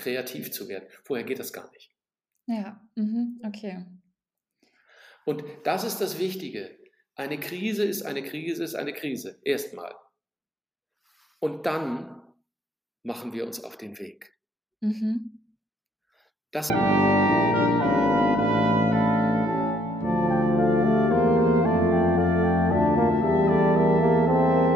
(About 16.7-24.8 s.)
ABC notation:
X:1
M:3/4
L:1/8
Q:1/4=112
K:Dm
V:1 name="Cornet"
b4 ^e2 | f2 f2 a z | a g f f3 | a g f g a2- |
a4 a2 |]
V:2 name="Trumpet"
G3 B =B2 | =B2 A3 z | d2 d2 c c | d2 d2 e2 |
e d e2 e2 |]
V:3 name="French horn"
D2 E D ^C =B, | A,4- A, z | z2 A G3 | F4 F2 |
G A B G A B |]
V:4 name="Trombone"
D4 D2 | D2 D2 ^C z | F,3 A, B,2 | A,2 A,2 D B, |
G,3 B, C2 |]
V:5 name="Tuba" clef=bass
G,,,2 B,,,2 ^G,,,2 | A,,,4 A,,, z | D,,4 E,,2 | F,,4 D,,2 |
E,,6 |]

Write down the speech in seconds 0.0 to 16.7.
kreativ zu werden. Vorher geht das gar nicht. Ja, mhm, okay. Und das ist das Wichtige. Eine Krise ist eine Krise ist eine Krise. Erstmal. Und dann machen wir uns auf den Weg. Mhm. Das